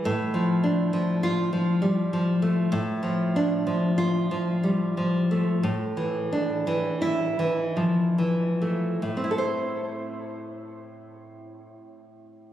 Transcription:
0.05 A2
0.34 F3
0.64 D4
0.93 F3
1.23 F4
1.53 F3
1.82 G3
2.13 F3
2.42 A3
2.72 A2
3.03 F3
3.36 D4
3.67 F3
3.98 F4
4.31 F3
4.63 G3
4.97 F3
5.31 A3
5.63 A2
5.97 E3
6.32 D4
6.67 E3
7.02 E4
7.39 E3
7.77 F3
8.18 E3
8.62 A3
9.02 A2
9.17 C4
9.24 E4
9.31 A4
9.38 C5

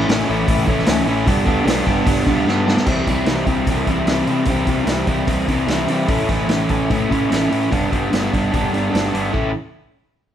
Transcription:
0.08 A1 A2 E3 A3 C#4 E4, snare, open hi-hat
0.28 A1 A2 E3 A3 C#4 E4
0.47 A1 A2 E3 A3 C#4 E4, kick, open hi-hat
0.67 A1 A2 E3 A3 C#4 E4, kick
0.79 snare
0.86 C#2 A2 E3 A3 C#4 E4, snare, open hi-hat
1.05 A1 A2 E3 A3 C#4 E4
1.26 G1 G2 D3 G3 B3 D4, kick, open hi-hat
1.44 D2 G2 D3 G3 B3 D4, kick
1.64 B1 G2 D3 G3 B3 D4, snare, open hi-hat
1.86 G1 G2 D3 G3 B3 D4, kick
2.06 G1 G2 D3 G3 B3 D4, kick, open hi-hat
2.27 D2 G2 D3 G3 B3 D4, kick
2.45 G2 D3 G3 B3, snare
2.49 D4
2.67 G2 D3 G3 B3 D4, snare
2.77 snare
2.86 C2 C3 E3 G3 C4 E4, kick, crash
3.07 C2 C3 E3 G3 C4 E4, kick, open hi-hat
3.26 C2 C3 E3 G3 C4 E4, snare, open hi-hat
3.46 C2 C3 E3 G3 C4 E4, kick, open hi-hat
3.67 C2 C3 E3 G3 C4 E4, kick, open hi-hat
3.87 C2 C3 E3 G3 C4 E4, kick, open hi-hat
4.06 C2 C3 E3 G3 C4 E4, snare, open hi-hat
4.27 C3 E3 G3 C4 E4, open hi-hat
4.45 C2 C3 E3 G3 E4, kick, open hi-hat
4.49 C4
4.67 C2 C3 E3 G3 C4 E4, kick, open hi-hat
4.85 C2 C3 E3 G3 C4 E4, snare, open hi-hat
5.07 C2 C3 E3 G3 C4 E4, kick, open hi-hat
5.26 C2 C3 E3 G3 C4 E4, kick, open hi-hat
5.48 C2 C3 E3 G3 C4 E4, kick, open hi-hat
5.66 C2 C3 E3 G3 C4 E4, snare, open hi-hat
5.86 C3 E3 G3 C4, open hi-hat
5.91 E4
6.08 A1 A2 E3 A3 C#4 E4, kick, open hi-hat
6.28 A1 A2 E3 A3 C#4 E4, kick, open hi-hat
6.47 A1 A2 E3 A3 C#4 E4, snare, open hi-hat
6.69 A1 A2 E3 A3 C#4 E4, kick, open hi-hat
6.90 A1 A2 E3 A3 C#4 E4, kick, open hi-hat
7.09 A1 A2 E3 A3 C#4 E4, kick, open hi-hat
7.29 A1 A2 E3 A3 C#4 E4, snare, open hi-hat
7.49 A2 E3 A3 C#4 E4, open hi-hat
7.70 G1 G2 D3 G3 B3 D4, kick, open hi-hat
7.91 G1 G2 D3 G3 B3 D4, kick, open hi-hat
8.11 G1 G2 D3 G3 B3 D4, snare, open hi-hat
8.32 G1 G2 D3 G3 B3 D4, kick, open hi-hat
8.52 G1 G2 D3 G3 B3 D4, kick, open hi-hat
8.72 G1 G2 D3 G3 B3 D4, open hi-hat
8.90 G1 G2 D3 G3 B3 D4
8.95 snare, open hi-hat
9.12 G1 G2 D3 G3 B3 D4, open hi-hat
9.32 A1 A2 E3 A3 C#4 E4, kick

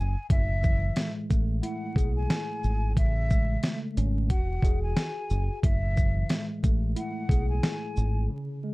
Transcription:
Already playing: F#1 G#5
0.30 F#1 A2 E5, kick, closed hi-hat
0.63 E3, kick, shaker
0.96 G#3, snare, closed hi-hat
1.30 A1 A3, kick, closed hi-hat, shaker
1.62 E4 F#5, closed hi-hat
1.96 B1 G#4, kick, closed hi-hat, shaker
2.16 G#5
2.30 snare, closed hi-hat
2.63 G#1, shaker
2.96 A1 C#3 E5, kick, closed hi-hat
3.30 G#3, kick, shaker
3.63 A3, snare, closed hi-hat
3.97 G#1 C#4, closed hi-hat, shaker
4.30 E1 F#4 F#5, kick, closed hi-hat
4.62 E1 G#4, kick, closed hi-hat, shaker
4.83 G#5
4.97 snare, closed hi-hat
5.30 F#1, shaker
5.63 F#1 A2 E5, kick, closed hi-hat
5.96 E3, kick, shaker
6.29 G#3, snare, closed hi-hat
6.63 A1 A3, kick, closed hi-hat, shaker
6.96 E4 F#5, closed hi-hat
7.29 B1 G#4, kick, closed hi-hat, shaker
7.49 G#5
7.63 snare, closed hi-hat
7.97 G#1, shaker
8.30 C#3
8.64 G#3

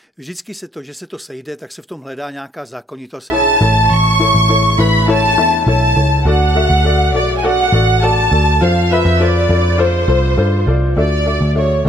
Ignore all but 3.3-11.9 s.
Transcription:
Already playing: B1 E3 G#4 B4 D5
3.30 E4 G#4 C#5 A5
3.61 A1 A2 E4 A4 C#5
3.91 A1 C#6
4.19 E4 A4 C#5
4.35 A1
4.49 E4 A4 C#5
4.78 A1 E4 A4 B4 B5
5.08 E4 A4 C#5 A5
5.37 E2 E4 A4 E5
5.67 B1 E4 A4 C#5 A5
5.96 C#2 E4 A4 C#5
6.25 D2 D3 F#4 A4 D5 F#5
6.55 F#4 A4 E5
6.70 D2
6.85 F#4 A4 D5
7.14 B1 F#4 A4 D5
7.37 G#5
7.43 F#4 A4 D5 F#5
7.72 A1 F#4 A4 D5
8.02 F#4 A4 D5 A5
8.32 D2 F#4 A4 D5
8.61 F2 F4 A4 C5 F5
8.91 F4 A4 B4 E5
9.05 F2
9.20 F4 A4 C5 D5
9.49 F2 F4 A4 D5
9.78 F4 A4 C5
10.08 C2 F4 A4 C5
10.37 G2 F4 A4 C5
10.67 C2 F4 A4 D5
10.96 D2 D3 D4 F#4 A4 D5 E5
11.26 D4 F#4 A4 E5
11.41 D2
11.55 D4 F#4 A4 C#5 E5
11.85 D2 D4 F#4

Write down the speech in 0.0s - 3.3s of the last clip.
vždycky se to, že se to sejde, tak se v tom hledá nějaká zákonitost.